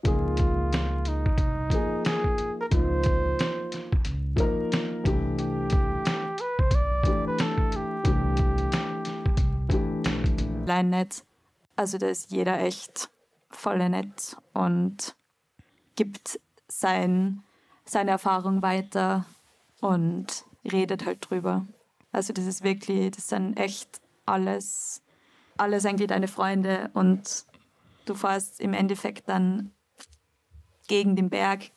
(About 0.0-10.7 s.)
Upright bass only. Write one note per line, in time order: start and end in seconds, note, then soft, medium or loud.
0.05 1.34 C#2 medium
1.37 1.67 C2 medium
2.72 3.30 C#2 loud
3.92 4.04 D#2 medium
4.06 4.35 C#2 medium
5.05 5.93 C2 medium
6.59 6.70 C2 medium
6.71 7.00 B1 medium
8.05 8.63 C2 loud
9.25 9.37 D2 medium
9.38 9.67 C2 medium
10.05 10.34 B1 medium
10.38 10.67 A#1 medium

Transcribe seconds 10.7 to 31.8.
Line nicht. Also da ist jeder echt voll nett und gibt sein, seine Erfahrung weiter und redet halt drüber. Also das ist wirklich, das sind echt alles, alles eigentlich deine Freunde und du fährst im Endeffekt dann gegen den Berg,